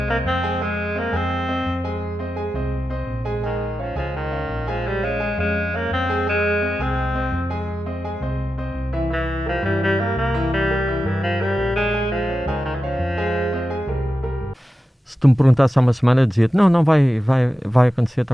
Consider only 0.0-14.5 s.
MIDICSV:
0, 0, Header, 1, 4, 480
1, 0, Start_track
1, 0, Key_signature, -4, "minor"
1, 0, Tempo, 353774
1, 820, Time_signature, 4, 2, 24, 8
1, 19725, End_track
2, 0, Start_track
2, 0, Title_t, "Grand piano"
2, 0, Program_c, 0, 0
2, 110, Note_on_c, 0, 60, 74
2, 115, Note_on_c, 0, 72, 77
2, 121, Note_on_c, 0, 75, 77
2, 499, Note_off_c, 0, 60, 0
2, 503, Note_off_c, 0, 72, 0
2, 506, Note_off_c, 0, 75, 0
2, 581, Note_on_c, 0, 56, 91
2, 584, Note_on_c, 0, 68, 90
2, 591, Note_on_c, 0, 80, 96
2, 777, Note_off_c, 0, 56, 0
2, 779, Note_off_c, 0, 68, 0
2, 783, Note_off_c, 0, 80, 0
2, 825, Note_on_c, 0, 56, 82
2, 830, Note_on_c, 0, 68, 79
2, 835, Note_on_c, 0, 80, 80
2, 1216, Note_off_c, 0, 56, 0
2, 1219, Note_off_c, 0, 68, 0
2, 1222, Note_off_c, 0, 80, 0
2, 1290, Note_on_c, 0, 60, 69
2, 1293, Note_on_c, 0, 72, 70
2, 1301, Note_on_c, 0, 75, 75
2, 1490, Note_off_c, 0, 60, 0
2, 1492, Note_off_c, 0, 72, 0
2, 1497, Note_off_c, 0, 75, 0
2, 1525, Note_on_c, 0, 56, 82
2, 1531, Note_on_c, 0, 68, 79
2, 1533, Note_on_c, 0, 80, 82
2, 1924, Note_off_c, 0, 56, 0
2, 1927, Note_off_c, 0, 68, 0
2, 1929, Note_off_c, 0, 80, 0
2, 2011, Note_on_c, 0, 60, 74
2, 2012, Note_on_c, 0, 72, 76
2, 2016, Note_on_c, 0, 75, 75
2, 2407, Note_off_c, 0, 60, 0
2, 2408, Note_off_c, 0, 72, 0
2, 2410, Note_off_c, 0, 75, 0
2, 2499, Note_on_c, 0, 56, 90
2, 2504, Note_on_c, 0, 68, 87
2, 2506, Note_on_c, 0, 80, 88
2, 2891, Note_off_c, 0, 56, 0
2, 2894, Note_off_c, 0, 68, 0
2, 2896, Note_off_c, 0, 80, 0
2, 2972, Note_on_c, 0, 60, 73
2, 2982, Note_on_c, 0, 72, 75
2, 2982, Note_on_c, 0, 75, 75
2, 3171, Note_off_c, 0, 60, 0
2, 3177, Note_off_c, 0, 72, 0
2, 3177, Note_off_c, 0, 75, 0
2, 3200, Note_on_c, 0, 56, 75
2, 3204, Note_on_c, 0, 68, 79
2, 3209, Note_on_c, 0, 80, 81
2, 3404, Note_off_c, 0, 56, 0
2, 3406, Note_off_c, 0, 68, 0
2, 3409, Note_off_c, 0, 80, 0
2, 3456, Note_on_c, 0, 60, 72
2, 3462, Note_on_c, 0, 72, 74
2, 3466, Note_on_c, 0, 75, 68
2, 3850, Note_off_c, 0, 60, 0
2, 3853, Note_off_c, 0, 72, 0
2, 3856, Note_off_c, 0, 75, 0
2, 3931, Note_on_c, 0, 60, 76
2, 3939, Note_on_c, 0, 72, 74
2, 3940, Note_on_c, 0, 75, 78
2, 4327, Note_off_c, 0, 60, 0
2, 4332, Note_off_c, 0, 72, 0
2, 4333, Note_off_c, 0, 75, 0
2, 4407, Note_on_c, 0, 56, 86
2, 4414, Note_on_c, 0, 68, 88
2, 4417, Note_on_c, 0, 80, 89
2, 4608, Note_off_c, 0, 56, 0
2, 4612, Note_off_c, 0, 68, 0
2, 4614, Note_off_c, 0, 80, 0
2, 4654, Note_on_c, 0, 56, 80
2, 4657, Note_on_c, 0, 68, 71
2, 4660, Note_on_c, 0, 80, 77
2, 5049, Note_off_c, 0, 56, 0
2, 5051, Note_off_c, 0, 68, 0
2, 5053, Note_off_c, 0, 80, 0
2, 5143, Note_on_c, 0, 61, 73
2, 5145, Note_on_c, 0, 73, 74
2, 5151, Note_on_c, 0, 77, 68
2, 5338, Note_off_c, 0, 61, 0
2, 5339, Note_off_c, 0, 73, 0
2, 5342, Note_off_c, 0, 77, 0
2, 5369, Note_on_c, 0, 56, 81
2, 5371, Note_on_c, 0, 68, 81
2, 5377, Note_on_c, 0, 80, 78
2, 5767, Note_off_c, 0, 56, 0
2, 5768, Note_off_c, 0, 68, 0
2, 5772, Note_off_c, 0, 80, 0
2, 5850, Note_on_c, 0, 61, 69
2, 5858, Note_on_c, 0, 73, 76
2, 5861, Note_on_c, 0, 77, 74
2, 6248, Note_off_c, 0, 61, 0
2, 6253, Note_off_c, 0, 73, 0
2, 6255, Note_off_c, 0, 77, 0
2, 6338, Note_on_c, 0, 56, 85
2, 6338, Note_on_c, 0, 68, 91
2, 6349, Note_on_c, 0, 80, 94
2, 6733, Note_off_c, 0, 56, 0
2, 6733, Note_off_c, 0, 68, 0
2, 6739, Note_off_c, 0, 80, 0
2, 6821, Note_on_c, 0, 61, 79
2, 6827, Note_on_c, 0, 73, 78
2, 6829, Note_on_c, 0, 77, 73
2, 7018, Note_off_c, 0, 61, 0
2, 7022, Note_off_c, 0, 73, 0
2, 7023, Note_off_c, 0, 77, 0
2, 7050, Note_on_c, 0, 56, 75
2, 7055, Note_on_c, 0, 68, 80
2, 7057, Note_on_c, 0, 80, 83
2, 7252, Note_off_c, 0, 56, 0
2, 7255, Note_off_c, 0, 68, 0
2, 7256, Note_off_c, 0, 80, 0
2, 7299, Note_on_c, 0, 61, 72
2, 7302, Note_on_c, 0, 73, 74
2, 7307, Note_on_c, 0, 77, 72
2, 7695, Note_off_c, 0, 61, 0
2, 7696, Note_off_c, 0, 73, 0
2, 7699, Note_off_c, 0, 77, 0
2, 7781, Note_on_c, 0, 61, 81
2, 7785, Note_on_c, 0, 73, 72
2, 7792, Note_on_c, 0, 77, 74
2, 8176, Note_off_c, 0, 61, 0
2, 8179, Note_off_c, 0, 73, 0
2, 8183, Note_off_c, 0, 77, 0
2, 8265, Note_on_c, 0, 68, 88
2, 8267, Note_on_c, 0, 56, 90
2, 8276, Note_on_c, 0, 80, 92
2, 8462, Note_off_c, 0, 68, 0
2, 8463, Note_off_c, 0, 56, 0
2, 8468, Note_off_c, 0, 80, 0
2, 8500, Note_on_c, 0, 68, 79
2, 8502, Note_on_c, 0, 56, 75
2, 8510, Note_on_c, 0, 80, 81
2, 8897, Note_off_c, 0, 68, 0
2, 8898, Note_off_c, 0, 56, 0
2, 8902, Note_off_c, 0, 80, 0
2, 8977, Note_on_c, 0, 60, 72
2, 8980, Note_on_c, 0, 72, 73
2, 8988, Note_on_c, 0, 75, 69
2, 9178, Note_off_c, 0, 60, 0
2, 9180, Note_off_c, 0, 72, 0
2, 9185, Note_off_c, 0, 75, 0
2, 9225, Note_on_c, 0, 56, 83
2, 9228, Note_on_c, 0, 68, 80
2, 9232, Note_on_c, 0, 80, 80
2, 9620, Note_off_c, 0, 56, 0
2, 9622, Note_off_c, 0, 68, 0
2, 9624, Note_off_c, 0, 80, 0
2, 9693, Note_on_c, 0, 60, 73
2, 9704, Note_on_c, 0, 72, 74
2, 9705, Note_on_c, 0, 75, 79
2, 10093, Note_off_c, 0, 60, 0
2, 10100, Note_off_c, 0, 72, 0
2, 10100, Note_off_c, 0, 75, 0
2, 10176, Note_on_c, 0, 56, 90
2, 10184, Note_on_c, 0, 68, 92
2, 10184, Note_on_c, 0, 80, 91
2, 10575, Note_off_c, 0, 56, 0
2, 10580, Note_off_c, 0, 68, 0
2, 10580, Note_off_c, 0, 80, 0
2, 10662, Note_on_c, 0, 60, 75
2, 10668, Note_on_c, 0, 72, 74
2, 10670, Note_on_c, 0, 75, 76
2, 10862, Note_off_c, 0, 60, 0
2, 10866, Note_off_c, 0, 72, 0
2, 10867, Note_off_c, 0, 75, 0
2, 10913, Note_on_c, 0, 56, 79
2, 10915, Note_on_c, 0, 68, 85
2, 10920, Note_on_c, 0, 80, 80
2, 11109, Note_off_c, 0, 56, 0
2, 11110, Note_off_c, 0, 68, 0
2, 11113, Note_off_c, 0, 80, 0
2, 11152, Note_on_c, 0, 60, 69
2, 11158, Note_on_c, 0, 72, 76
2, 11164, Note_on_c, 0, 75, 72
2, 11545, Note_off_c, 0, 60, 0
2, 11549, Note_off_c, 0, 72, 0
2, 11552, Note_off_c, 0, 75, 0
2, 11636, Note_on_c, 0, 60, 69
2, 11644, Note_on_c, 0, 72, 75
2, 11650, Note_on_c, 0, 75, 72
2, 12028, Note_off_c, 0, 60, 0
2, 12033, Note_off_c, 0, 72, 0
2, 12036, Note_off_c, 0, 75, 0
2, 12113, Note_on_c, 0, 52, 86
2, 12114, Note_on_c, 0, 64, 86
2, 12121, Note_on_c, 0, 76, 87
2, 12309, Note_off_c, 0, 52, 0
2, 12310, Note_off_c, 0, 64, 0
2, 12314, Note_off_c, 0, 76, 0
2, 12351, Note_on_c, 0, 52, 75
2, 12354, Note_on_c, 0, 64, 77
2, 12357, Note_on_c, 0, 76, 74
2, 12745, Note_off_c, 0, 52, 0
2, 12746, Note_off_c, 0, 64, 0
2, 12748, Note_off_c, 0, 76, 0
2, 12835, Note_on_c, 0, 55, 71
2, 12839, Note_on_c, 0, 67, 69
2, 12840, Note_on_c, 0, 70, 72
2, 13030, Note_off_c, 0, 55, 0
2, 13033, Note_off_c, 0, 67, 0
2, 13033, Note_off_c, 0, 70, 0
2, 13060, Note_on_c, 0, 52, 84
2, 13066, Note_on_c, 0, 64, 81
2, 13068, Note_on_c, 0, 76, 81
2, 13458, Note_off_c, 0, 52, 0
2, 13462, Note_off_c, 0, 64, 0
2, 13463, Note_off_c, 0, 76, 0
2, 13553, Note_on_c, 0, 55, 74
2, 13562, Note_on_c, 0, 67, 77
2, 13563, Note_on_c, 0, 70, 74
2, 13946, Note_off_c, 0, 55, 0
2, 13951, Note_off_c, 0, 67, 0
2, 13952, Note_off_c, 0, 70, 0
2, 14032, Note_on_c, 0, 52, 91
2, 14032, Note_on_c, 0, 64, 91
2, 14034, Note_on_c, 0, 76, 95
2, 14425, Note_off_c, 0, 52, 0
2, 14425, Note_off_c, 0, 64, 0
2, 14426, Note_off_c, 0, 76, 0
2, 14521, Note_on_c, 0, 55, 78
2, 14523, Note_on_c, 0, 67, 76
2, 14526, Note_on_c, 0, 70, 74
2, 14714, Note_off_c, 0, 55, 0
2, 14715, Note_off_c, 0, 67, 0
2, 14717, Note_off_c, 0, 70, 0
2, 14750, Note_on_c, 0, 52, 79
2, 14758, Note_on_c, 0, 64, 80
2, 14761, Note_on_c, 0, 76, 81
2, 14947, Note_off_c, 0, 52, 0
2, 14952, Note_off_c, 0, 64, 0
2, 14954, Note_off_c, 0, 76, 0
2, 14999, Note_on_c, 0, 55, 71
2, 15000, Note_on_c, 0, 67, 71
2, 15007, Note_on_c, 0, 70, 70
2, 15389, Note_off_c, 0, 55, 0
2, 15389, Note_off_c, 0, 67, 0
2, 15393, Note_off_c, 0, 70, 0
2, 15476, Note_on_c, 0, 55, 71
2, 15477, Note_on_c, 0, 67, 75
2, 15484, Note_on_c, 0, 70, 73
2, 15866, Note_off_c, 0, 55, 0
2, 15867, Note_off_c, 0, 67, 0
2, 15871, Note_off_c, 0, 70, 0
2, 15965, Note_on_c, 0, 56, 93
2, 15967, Note_on_c, 0, 68, 92
2, 15973, Note_on_c, 0, 80, 89
2, 16155, Note_off_c, 0, 56, 0
2, 16156, Note_off_c, 0, 68, 0
2, 16160, Note_off_c, 0, 80, 0
2, 16194, Note_on_c, 0, 56, 80
2, 16199, Note_on_c, 0, 68, 81
2, 16202, Note_on_c, 0, 80, 78
2, 16585, Note_off_c, 0, 56, 0
2, 16588, Note_off_c, 0, 68, 0
2, 16590, Note_off_c, 0, 80, 0
2, 16672, Note_on_c, 0, 61, 72
2, 16679, Note_on_c, 0, 73, 70
2, 16681, Note_on_c, 0, 77, 67
2, 16867, Note_off_c, 0, 61, 0
2, 16871, Note_off_c, 0, 73, 0
2, 16872, Note_off_c, 0, 77, 0
2, 16920, Note_on_c, 0, 56, 78
2, 16923, Note_on_c, 0, 68, 79
2, 16931, Note_on_c, 0, 80, 81
2, 17308, Note_off_c, 0, 56, 0
2, 17310, Note_off_c, 0, 68, 0
2, 17314, Note_off_c, 0, 80, 0
2, 17407, Note_on_c, 0, 61, 75
2, 17410, Note_on_c, 0, 73, 78
2, 17414, Note_on_c, 0, 77, 79
2, 17792, Note_off_c, 0, 61, 0
2, 17794, Note_off_c, 0, 73, 0
2, 17796, Note_off_c, 0, 77, 0
2, 17875, Note_on_c, 0, 68, 90
2, 17877, Note_on_c, 0, 56, 95
2, 17882, Note_on_c, 0, 80, 89
2, 18265, Note_off_c, 0, 68, 0
2, 18266, Note_off_c, 0, 56, 0
2, 18269, Note_off_c, 0, 80, 0
2, 18352, Note_on_c, 0, 60, 76
2, 18352, Note_on_c, 0, 72, 72
2, 18360, Note_on_c, 0, 75, 75
2, 18546, Note_off_c, 0, 60, 0
2, 18546, Note_off_c, 0, 72, 0
2, 18551, Note_off_c, 0, 75, 0
2, 18582, Note_on_c, 0, 56, 77
2, 18589, Note_on_c, 0, 68, 81
2, 18595, Note_on_c, 0, 80, 82
2, 18780, Note_off_c, 0, 56, 0
2, 18784, Note_off_c, 0, 68, 0
2, 18788, Note_off_c, 0, 80, 0
2, 18830, Note_on_c, 0, 55, 74
2, 18831, Note_on_c, 0, 67, 68
2, 18843, Note_on_c, 0, 70, 68
2, 19221, Note_off_c, 0, 55, 0
2, 19222, Note_off_c, 0, 67, 0
2, 19229, Note_off_c, 0, 70, 0
2, 19304, Note_on_c, 0, 55, 72
2, 19310, Note_on_c, 0, 67, 72
2, 19315, Note_on_c, 0, 70, 76
2, 19697, Note_off_c, 0, 55, 0
2, 19701, Note_off_c, 0, 67, 0
2, 19704, Note_off_c, 0, 70, 0
2, 19725, End_track
3, 0, Start_track
3, 0, Title_t, "Alto saxophone"
3, 0, Program_c, 1, 65
3, 136, Note_on_c, 1, 58, 105
3, 236, Note_off_c, 1, 58, 0
3, 365, Note_on_c, 1, 60, 107
3, 849, Note_on_c, 1, 56, 102
3, 870, Note_off_c, 1, 60, 0
3, 1336, Note_on_c, 1, 58, 102
3, 1357, Note_off_c, 1, 56, 0
3, 1577, Note_on_c, 1, 60, 101
3, 1597, Note_off_c, 1, 58, 0
3, 2517, Note_off_c, 1, 60, 0
3, 4681, Note_on_c, 1, 51, 80
3, 5170, Note_on_c, 1, 53, 86
3, 5191, Note_off_c, 1, 51, 0
3, 5394, Note_off_c, 1, 53, 0
3, 5402, Note_on_c, 1, 53, 82
3, 5614, Note_off_c, 1, 53, 0
3, 5644, Note_on_c, 1, 51, 94
3, 6370, Note_on_c, 1, 53, 92
3, 6391, Note_off_c, 1, 51, 0
3, 6609, Note_on_c, 1, 55, 97
3, 6629, Note_off_c, 1, 53, 0
3, 6845, Note_on_c, 1, 56, 100
3, 6865, Note_off_c, 1, 55, 0
3, 7314, Note_off_c, 1, 56, 0
3, 7331, Note_on_c, 1, 56, 90
3, 7810, Note_on_c, 1, 58, 100
3, 7830, Note_off_c, 1, 56, 0
3, 8037, Note_off_c, 1, 58, 0
3, 8050, Note_on_c, 1, 60, 101
3, 8485, Note_off_c, 1, 60, 0
3, 8534, Note_on_c, 1, 56, 106
3, 9253, Note_on_c, 1, 60, 95
3, 9273, Note_off_c, 1, 56, 0
3, 10202, Note_off_c, 1, 60, 0
3, 12389, Note_on_c, 1, 52, 96
3, 12818, Note_off_c, 1, 52, 0
3, 12872, Note_on_c, 1, 53, 98
3, 13076, Note_off_c, 1, 53, 0
3, 13090, Note_on_c, 1, 55, 90
3, 13305, Note_off_c, 1, 55, 0
3, 13342, Note_on_c, 1, 55, 112
3, 13564, Note_on_c, 1, 58, 104
3, 13584, Note_off_c, 1, 55, 0
3, 13798, Note_off_c, 1, 58, 0
3, 13812, Note_on_c, 1, 58, 103
3, 14248, Note_off_c, 1, 58, 0
3, 14294, Note_on_c, 1, 55, 102
3, 15010, Note_on_c, 1, 52, 85
3, 15031, Note_off_c, 1, 55, 0
3, 15228, Note_off_c, 1, 52, 0
3, 15236, Note_on_c, 1, 53, 105
3, 15485, Note_on_c, 1, 55, 99
3, 15505, Note_off_c, 1, 53, 0
3, 15947, Note_off_c, 1, 55, 0
3, 15955, Note_on_c, 1, 56, 108
3, 16398, Note_off_c, 1, 56, 0
3, 16439, Note_on_c, 1, 53, 97
3, 16880, Note_off_c, 1, 53, 0
3, 16926, Note_on_c, 1, 51, 81
3, 17140, Note_off_c, 1, 51, 0
3, 17166, Note_on_c, 1, 51, 88
3, 17299, Note_on_c, 1, 52, 62
3, 17319, Note_off_c, 1, 51, 0
3, 17406, Note_on_c, 1, 53, 96
3, 17426, Note_off_c, 1, 52, 0
3, 18834, Note_off_c, 1, 53, 0
3, 19725, End_track
4, 0, Start_track
4, 0, Title_t, "Fingered electric bass"
4, 0, Program_c, 2, 33
4, 0, Note_on_c, 2, 36, 89
4, 289, Note_off_c, 2, 36, 0
4, 336, Note_on_c, 2, 41, 90
4, 1458, Note_off_c, 2, 41, 0
4, 1528, Note_on_c, 2, 41, 91
4, 2202, Note_off_c, 2, 41, 0
4, 2248, Note_on_c, 2, 41, 92
4, 3374, Note_off_c, 2, 41, 0
4, 3443, Note_on_c, 2, 36, 89
4, 4119, Note_off_c, 2, 36, 0
4, 4162, Note_on_c, 2, 34, 86
4, 5292, Note_off_c, 2, 34, 0
4, 5367, Note_on_c, 2, 37, 91
4, 6043, Note_off_c, 2, 37, 0
4, 6089, Note_on_c, 2, 34, 93
4, 7218, Note_off_c, 2, 34, 0
4, 7297, Note_on_c, 2, 41, 96
4, 7970, Note_off_c, 2, 41, 0
4, 8015, Note_on_c, 2, 41, 89
4, 9144, Note_off_c, 2, 41, 0
4, 9214, Note_on_c, 2, 36, 100
4, 9891, Note_off_c, 2, 36, 0
4, 9929, Note_on_c, 2, 41, 94
4, 11063, Note_off_c, 2, 41, 0
4, 11134, Note_on_c, 2, 36, 89
4, 11812, Note_off_c, 2, 36, 0
4, 11856, Note_on_c, 2, 36, 85
4, 12986, Note_off_c, 2, 36, 0
4, 13062, Note_on_c, 2, 43, 92
4, 13736, Note_off_c, 2, 43, 0
4, 13781, Note_on_c, 2, 36, 94
4, 14907, Note_off_c, 2, 36, 0
4, 14980, Note_on_c, 2, 43, 92
4, 15654, Note_off_c, 2, 43, 0
4, 15702, Note_on_c, 2, 34, 92
4, 16826, Note_off_c, 2, 34, 0
4, 16901, Note_on_c, 2, 37, 98
4, 17573, Note_off_c, 2, 37, 0
4, 17621, Note_on_c, 2, 41, 87
4, 18744, Note_off_c, 2, 41, 0
4, 18819, Note_on_c, 2, 36, 93
4, 19491, Note_off_c, 2, 36, 0
4, 19547, Note_on_c, 2, 31, 89
4, 19725, Note_off_c, 2, 31, 0
4, 19725, End_track
0, 0, End_of_file